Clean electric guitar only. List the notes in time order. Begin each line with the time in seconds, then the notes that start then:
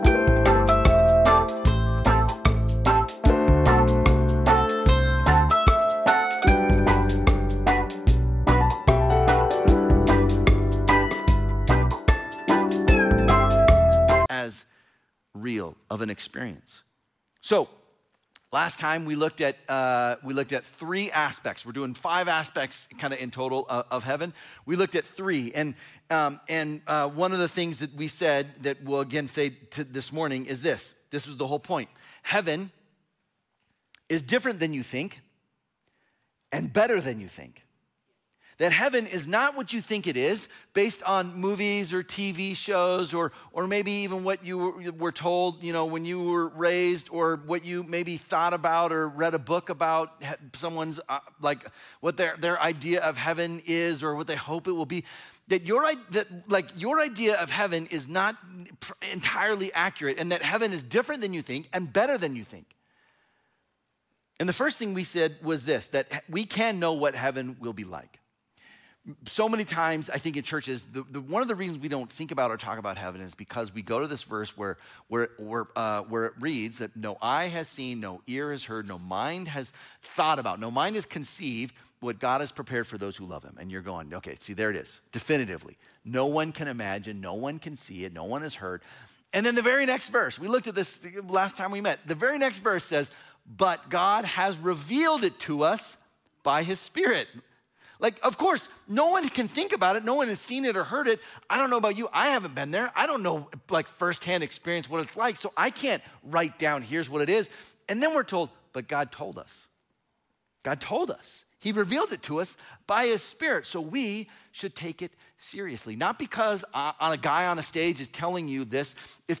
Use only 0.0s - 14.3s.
0.45 C4 G4 A4
1.25 C4 G4 A4
2.05 C4 G4 A4
2.28 muted clean electric guitar stroke
2.86 C4 G4 A4
3.66 C4 F#4 A4
4.46 C4 F#4 A4
5.26 C4 F#4 A4
5.49 muted clean electric guitar stroke
6.06 C4 F#4 A4
6.86 D4 F#4 B4
7.67 D4 F#4 B4
8.47 D4 F#4 B4
8.70 muted clean electric guitar stroke
9.27 D4 F#4 B4
10.08 D4 G4 B4
10.88 D4 G4 B4
11.69 D4 G4 B4
11.91 muted clean electric guitar stroke
12.49 D4 G4 B4
13.29 E4 G4 C5
14.09 E4 G4 C5